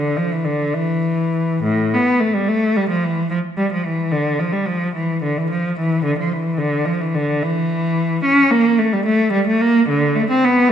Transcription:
0.00 0.17 D3 medium
0.17 0.31 F3 soft
0.32 0.46 E3 soft
0.44 0.73 D3 soft
0.74 1.64 E3 medium
1.63 1.93 A2 medium
1.94 2.21 B3 medium
2.20 2.34 A3 medium
2.35 2.48 G3 soft
2.48 2.76 A3 medium
2.76 2.90 G3 medium
2.90 3.03 F3 soft
3.04 3.31 E3 soft
3.31 3.39 F3 medium
3.57 3.71 G3 medium
3.72 3.85 F3 soft
3.85 4.12 E3 soft
4.12 4.39 D3 medium
4.39 4.53 F3 soft
4.53 4.66 G3 soft
4.66 4.94 F3 medium
4.96 5.23 E3 medium
5.23 5.36 D3 medium
5.38 5.50 E3 medium
5.51 5.76 F3 medium
5.80 6.04 E3 medium
6.05 6.17 D3 medium
6.19 6.31 F3 medium
6.33 6.59 E3 soft
6.58 6.85 D3 medium
6.85 6.99 F3 medium
7.01 7.13 E3 soft
7.15 7.41 D3 medium
7.42 8.24 E3 medium
8.24 8.50 C#4 medium
8.51 8.77 A#3 medium
8.78 8.91 A3 medium
8.93 9.05 G3 medium
9.06 9.32 A3 medium
9.32 9.45 G3 medium
9.47 9.59 A3 medium
9.61 9.87 A#3 medium
9.89 10.14 D3 medium
10.16 10.28 A3 medium
10.30 10.42 C4 medium
10.45 10.70 B3 medium

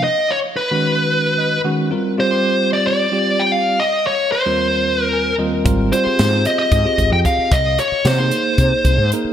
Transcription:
0.04 0.32 D#5 medium
0.31 0.38 C#5 medium
0.57 1.60 B4 medium
0.71 1.58 D#3 medium
0.71 1.58 G#3 medium
0.71 1.58 C#4 medium
0.71 1.58 F#4 medium
1.38 1.63 D#5 medium
1.65 1.89 D#3 medium
1.65 1.90 G#3 medium
1.65 1.89 C#4 medium
1.65 1.90 F#4 medium
1.65 1.90 F#5 medium
1.91 2.16 G3 medium
1.91 2.16 C4 medium
1.91 2.16 F4 medium
1.91 2.16 A#4 medium
2.18 2.29 G3 medium
2.18 2.30 C4 medium
2.18 2.30 F4 medium
2.18 2.31 G4 medium
2.18 2.69 C5 medium
2.31 3.05 G3 medium
2.31 3.05 C4 medium
2.31 3.05 F4 medium
2.31 3.06 G4 medium
2.73 2.85 D5 medium
2.87 3.41 D5 medium
3.12 3.78 G3 medium
3.12 3.79 C4 medium
3.12 3.79 F4 medium
3.12 3.79 G4 medium
3.40 3.52 G5 medium
3.52 3.79 F5 medium
3.80 4.06 D#5 medium
4.07 4.32 C#5 medium
4.32 5.03 C5 medium
4.46 5.32 D#2 medium
4.46 5.32 G3 medium
4.46 5.32 C4 medium
4.46 5.32 F4 medium
4.46 5.32 A#4 medium
5.03 5.35 A#4 medium
5.13 5.37 G#5 medium
5.38 5.63 D#2 medium
5.38 5.63 G3 medium
5.38 5.64 C4 medium
5.38 5.63 F4 medium
5.38 5.63 A#4 medium
5.38 5.64 D#5 medium
5.64 5.90 G#1 medium
5.64 5.89 G3 medium
5.64 5.90 C4 medium
5.64 5.90 F4 medium
5.64 5.90 A#4 medium
5.64 kick loud
5.64 closed hi-hat medium
5.91 6.04 G3 medium
5.91 6.04 C4 medium
5.91 6.04 F4 medium
5.91 6.04 C5 medium
5.91 6.47 C5 medium
5.91 closed hi-hat medium
6.04 6.79 C4 medium
6.04 6.79 F4 soft
6.04 6.79 G4 medium
6.04 6.79 G#4 medium
6.04 muted fretless electric bass stroke soft
6.19 6.44 G#2 medium
6.19 snare loud
6.19 closed hi-hat medium
6.45 6.58 D#5 medium
6.45 closed hi-hat medium
6.59 7.08 D#5 medium
6.72 6.84 G#2 medium
6.72 kick medium
6.72 closed hi-hat medium
6.85 7.52 C4 medium
6.85 7.52 F4 medium
6.85 7.52 G4 medium
6.85 7.52 G#4 medium
6.98 7.11 G#1 medium
6.98 kick medium
6.98 closed hi-hat medium
7.11 7.24 F2 medium
7.11 7.18 G5 medium
7.25 7.53 F5 medium
7.25 kick medium
7.25 closed hi-hat medium
7.38 muted fretless electric bass stroke soft
7.51 7.77 C2 medium
7.51 7.77 D#5 medium
7.51 kick loud
7.51 closed hi-hat medium
7.79 8.07 C#5 medium
7.79 closed hi-hat medium
7.92 muted fretless electric bass stroke soft
8.05 8.30 C3 medium
8.05 9.09 C5 medium
8.05 snare medium
8.05 closed hi-hat medium
8.19 9.05 A#3 medium
8.19 9.05 D#4 medium
8.19 9.05 G#4 medium
8.19 9.05 C5 medium
8.31 closed hi-hat medium
8.58 8.71 C3 medium
8.58 kick medium
8.58 closed hi-hat medium
8.84 8.97 C2 medium
8.84 kick medium
8.84 closed hi-hat medium
8.98 9.11 G#2 medium
9.12 9.32 A#3 medium
9.12 9.32 D#4 medium
9.12 9.32 G#4 medium
9.12 9.32 A#4 medium
9.12 closed hi-hat medium
9.24 muted fretless electric bass stroke soft

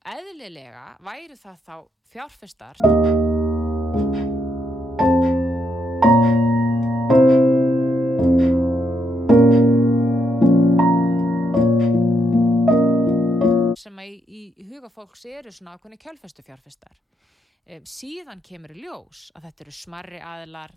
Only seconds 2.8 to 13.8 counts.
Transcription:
2.84 3.91 D#2 medium
2.84 4.97 G4 soft
2.84 5.06 D#5 medium
3.94 4.97 C#2 medium
4.99 6.01 F2 medium
4.99 6.00 C5 medium
4.99 6.07 A5 medium
6.02 7.07 A#2 medium
6.02 7.06 C#5 medium
6.02 6.78 A#5 medium
7.09 8.15 C3 medium
7.09 9.25 E4 medium
7.09 9.35 C5 medium
8.19 9.25 F2 medium
9.29 11.53 A#2 medium
9.29 10.40 C#4 medium
9.29 11.14 A#4 medium
10.41 11.53 F3 medium
10.41 11.53 A#3 soft
10.41 11.53 C#4 medium
10.79 11.52 A#5 medium
11.54 13.75 A#2 soft
11.54 12.66 F4 medium
11.54 12.73 C#5 medium
11.94 13.05 F3 soft
12.32 13.43 A#3 soft
12.68 13.75 C#4 soft
12.68 13.40 A#4 medium
12.68 13.45 D#5 medium
13.07 13.75 F3 soft
13.41 13.75 A#3 soft
13.41 13.75 F4 medium
13.41 13.75 C#5 medium

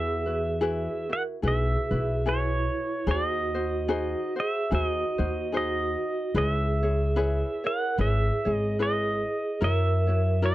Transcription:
0.00 0.86 E2 medium
0.00 0.27 E4 medium
0.00 0.26 F#4 medium
0.00 0.25 G#4 medium
0.00 1.06 G#4 medium
0.00 0.25 B4 medium
0.00 1.13 E5 medium
0.26 0.60 E4 soft
0.26 0.60 F#4 soft
0.26 0.60 B4 soft
0.61 1.09 E4 medium
0.61 1.08 F#4 medium
0.61 1.09 G#4 medium
0.61 1.10 B4 medium
1.09 1.42 E4 soft
1.09 1.43 F#4 soft
1.09 1.25 A#4 medium
1.09 1.22 F#5 medium
1.42 1.74 B1 loud
1.42 1.91 E4 medium
1.42 1.91 F#4 medium
1.42 1.90 G#4 medium
1.42 2.22 G#4 medium
1.42 1.89 B4 medium
1.48 2.30 E5 medium
1.91 2.67 B1 medium
1.91 2.25 E4 soft
1.91 2.26 F#4 soft
1.91 2.25 B4 medium
2.26 3.04 E4 medium
2.26 3.07 E4 medium
2.26 3.06 F#4 medium
2.26 3.06 G#4 medium
2.26 3.08 B4 medium
2.26 3.11 C#5 medium
3.07 4.14 D#2 medium
3.07 3.55 D#4 medium
3.07 3.54 F#4 medium
3.07 3.55 G#4 medium
3.07 3.53 C5 medium
3.11 4.35 D#5 medium
3.54 3.88 D#4 soft
3.54 3.88 F#4 soft
3.54 3.89 C5 soft
3.88 4.37 D#4 medium
3.88 4.35 F#4 medium
3.88 4.36 G#4 medium
3.88 4.35 C5 medium
4.36 4.71 F#4 soft
4.36 4.69 G#4 medium
4.36 4.71 C5 soft
4.40 4.74 E5 medium
4.71 5.02 D#2 medium
4.71 5.18 D#4 medium
4.71 5.49 F#4 medium
4.71 5.18 F#4 medium
4.71 5.18 G#4 medium
4.71 5.17 C5 medium
4.75 4.86 E5 medium
4.86 5.56 D#5 medium
5.18 5.94 D#2 medium
5.18 5.52 D#4 soft
5.18 5.53 F#4 soft
5.18 5.53 C5 medium
5.52 6.35 D#4 medium
5.52 6.31 F#4 medium
5.52 6.35 F#4 medium
5.52 6.35 G#4 medium
5.52 6.35 C5 medium
5.57 6.38 D#5 medium
6.35 7.41 C#2 loud
6.35 6.82 E4 medium
6.35 7.60 G#4 medium
6.35 6.82 G#4 medium
6.35 6.82 B4 medium
6.35 6.81 C#5 medium
6.35 6.49 D#5 medium
6.49 7.66 E5 medium
6.83 7.15 E4 soft
6.83 7.15 G#4 soft
6.83 7.16 C#5 soft
7.16 7.64 E4 medium
7.16 7.64 G#4 medium
7.16 7.64 B4 medium
7.16 7.63 C#5 medium
7.64 7.97 E4 soft
7.64 7.98 G#4 soft
7.64 7.96 A#4 medium
7.64 7.98 C#5 soft
7.64 8.01 F#5 loud
7.98 8.29 G#1 medium
7.98 8.46 E4 medium
7.98 8.76 G#4 medium
7.98 8.45 G#4 medium
7.98 8.45 B4 medium
7.98 8.44 C#5 medium
7.98 8.53 E5 medium
8.45 9.21 G#1 medium
8.45 8.78 E4 soft
8.45 8.79 G#4 soft
8.45 8.79 C#5 medium
8.53 8.77 D#5 medium
8.79 9.61 E4 medium
8.79 9.61 G#4 medium
8.79 9.60 B4 medium
8.79 9.62 C#5 medium
8.79 9.64 D#5 medium
9.61 10.55 F#2 loud
9.61 10.07 E4 medium
9.61 10.08 F#4 medium
9.61 10.07 A#4 medium
9.61 10.40 A#4 medium
9.61 10.06 C#5 medium
9.61 10.45 E5 medium
10.07 10.42 E4 soft
10.07 10.41 F#4 soft
10.07 10.42 C#5 medium
10.42 10.55 E4 medium
10.42 10.55 F#4 medium
10.42 10.55 A#4 medium
10.42 10.55 C#5 medium
10.42 10.55 D#5 medium

